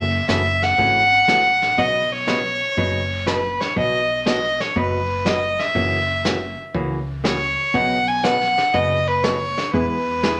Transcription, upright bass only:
Already playing: F#1
0.29 F#1
0.78 G#1
1.28 A1
1.78 B1
2.77 F#1
3.77 B1
4.76 F#1
5.75 F#1
6.74 C#2
7.74 B1
8.74 F#1
9.74 E2

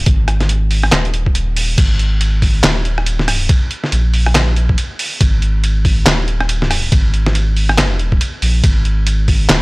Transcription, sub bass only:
0.07 G#1
0.92 D#1
1.78 G#1
2.64 D#1
3.92 A#1
5.21 G#1
6.06 D#1
6.92 G#1
8.42 A#1
8.64 G#1
9.49 D#1

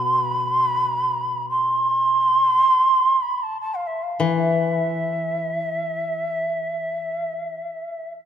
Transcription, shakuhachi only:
Already playing: B5
0.03 C6
0.19 B5
0.48 C6
0.65 B5
1.49 C6
3.22 B5
3.43 A5
3.60 A5
3.74 F5
3.86 E5
4.03 F5
4.19 E5

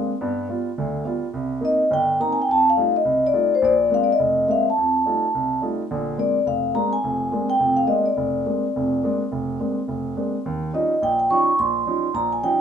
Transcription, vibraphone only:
1.65 D#5
1.93 G5
2.21 A#5
2.33 G#5
2.42 G5
2.51 A5
2.70 F5
2.96 D#5
3.27 D5
3.55 C5
3.65 D5
3.94 F5
4.04 D5
4.12 D#5
4.48 E5 F5
4.70 A5
6.19 D5
6.47 F5
6.75 A#5
6.93 G#5
7.50 G5
7.77 F5
7.87 D#5
8.06 D5
10.75 D#5
11.03 G5
11.19 G5
11.31 C#6
11.59 C6
12.15 A#5
12.33 G#5
12.44 G5

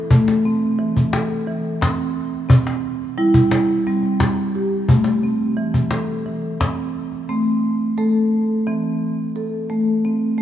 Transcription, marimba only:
Already playing: A4
0.11 A3
0.45 C4
0.79 E3
1.14 A4
1.47 E3
1.82 C4
2.49 C4
3.18 G3 E4
3.87 G3 C4
4.55 G4
4.89 A3
5.23 C4
5.57 E3
5.92 A4
6.26 E3
6.60 C4
7.29 A3 C4
7.98 A3 A4
8.67 E3 C4
9.36 A4
9.70 A3
10.05 C4
10.38 A3

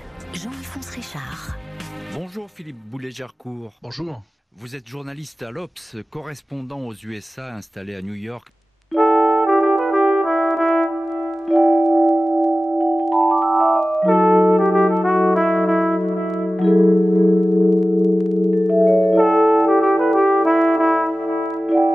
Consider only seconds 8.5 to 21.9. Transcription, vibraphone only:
8.92 E4 D5
8.97 F#5 G5
11.48 E4 D5
11.53 F#5 G5
12.80 F#5
12.99 G5
13.12 A5 B5
13.31 D6
13.42 G5 E6
13.60 E5 D6
13.75 D#5
14.02 F#3 E4
14.08 F#4 A4
16.59 F#3 E4
16.64 G#4 A4
18.53 A4
18.70 E5
18.87 C#5
19.03 A4
19.13 E4 D5
19.18 F#5 G5
21.69 E4 D5
21.74 F#5 G5

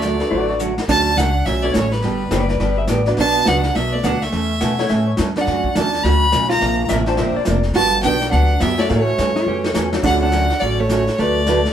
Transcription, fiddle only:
Already playing: D5
0.89 A5
1.17 F#5
1.46 E5
1.63 D5
1.73 C#5
1.92 B4
3.20 A5
3.48 F#5
3.76 E5
3.93 D5
4.04 F#5
4.22 E5
5.38 F#5
5.76 A5
6.03 B5
6.50 A#5
7.75 A5
8.03 G5
8.32 F#5
8.61 E5
8.80 D5
8.89 D5
9.00 C#5
10.05 F#5
10.22 F#5
10.61 D5
10.79 C#5
11.20 D5

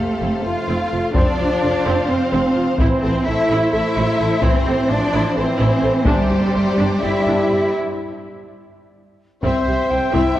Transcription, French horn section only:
Already playing: C3
0.43 A3
1.13 F3
2.09 F3
2.78 E3
3.25 A3
3.73 A3
4.42 E3
4.89 F3
5.36 E3
6.06 C3
7.01 G3
9.43 C4
10.13 E4
10.36 D4

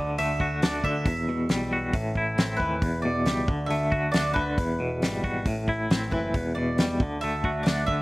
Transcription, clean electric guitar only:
Already playing: D3
0.19 A3
0.41 F#4
0.64 D4
0.85 D3
1.07 E2
1.29 B2
1.50 G3
1.73 F#4
1.94 A2
2.17 E4
2.39 C4
2.62 E3
2.84 E2
3.05 B2
3.27 G3
3.48 D3
3.70 A3
3.92 F#4
4.14 D4
4.35 D3
4.60 E2
4.80 B2
5.03 G3
5.24 F#4
5.47 A2
5.69 E4
5.92 C4
6.13 E3
6.35 E2
6.58 B2
6.80 G3
7.02 D3
7.24 A3
7.45 F#4
7.67 D4
7.88 D3

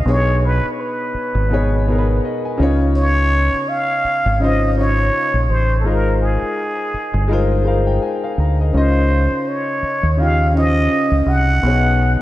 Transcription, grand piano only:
0.04 B2 B3 D4 G#4
0.09 C#5
0.14 D#4
1.49 B2 B3 D#4 G#4
1.54 C#5
1.87 B2 B3 D#4 G#4
1.91 A#4
1.98 B4
2.25 D#5
2.45 G#5
2.57 C#3 C#4 D#4 F4
2.63 C#5
4.40 C#3 C#4 D#4 F4
4.44 C5
4.76 C#3 C#4 D#4 F4
4.81 C#5
5.84 G#3 D#4 F4 A#4
5.89 C5
7.28 G#3 D#4 F4 A#4
7.33 C5
7.64 G#3 D#4 F4 A#4 F5
7.69 C5
7.87 G5
8.02 D#5 G#5
8.24 C5 F5
8.40 A#5
8.61 A#4 D#5
8.72 C#3 C#4 D#4
8.77 F4 D#5
10.17 C#3 C#4 D#4 F4
10.22 G4
10.54 C#3 C#4 D#4 F4
10.58 C5
11.62 B2 B3 D#4 G#4
11.67 C#5

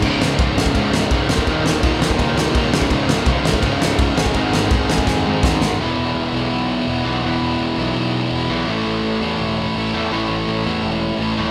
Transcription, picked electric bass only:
0.02 C#1
0.20 C#1
0.39 C#1
0.56 G#1
0.75 C#1
0.92 C#1
1.10 C#1
1.29 D#1
1.47 D#1
1.64 D#1
1.83 D#1
2.01 D#1
2.19 C#2
2.55 C#2
2.72 C#1
2.90 C#1
3.07 C#1
3.26 C#1
3.43 G#1
3.62 C#1
3.79 C#1
3.98 G1
4.16 G#1
4.34 G#1
4.53 G#1
4.71 G#1
4.90 G#1
5.07 F2
5.43 F2
5.62 G#1
5.80 E1
5.98 E1
6.15 E1
6.33 B1
6.51 B1
6.88 E1
7.06 B1
7.24 E1
7.42 E1
7.59 E1
7.78 B1
7.96 B1
8.32 E1
8.50 B1
8.68 A1
8.86 A1
9.03 A1
9.21 E2
9.39 E1
9.76 A1
9.93 E2
10.11 A1
10.29 A1
10.48 A1
10.66 E2
10.83 E1
11.19 A1
11.38 D#1

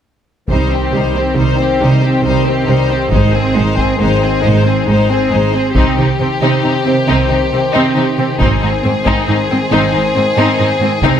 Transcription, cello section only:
0.51 C3
0.94 C3
1.37 C3
1.81 C3
2.25 C3
2.68 C3
3.12 G#2
3.55 G#2
4.00 G#2
4.44 G#2
4.87 G#2
5.33 G#2
5.76 C3
5.99 C3
6.20 C3
6.41 C3
6.64 C3
6.87 C3
7.07 C3
7.31 C3
7.53 C3
7.76 C3
7.96 C3
8.18 C3
8.40 G#2
8.63 G#2
8.85 G#2
9.06 G#2
9.28 G#2
9.51 G#2
9.72 G#2
9.95 G#2
10.16 G#2
10.37 G#2
10.59 G#2
10.80 G#2
11.03 C3

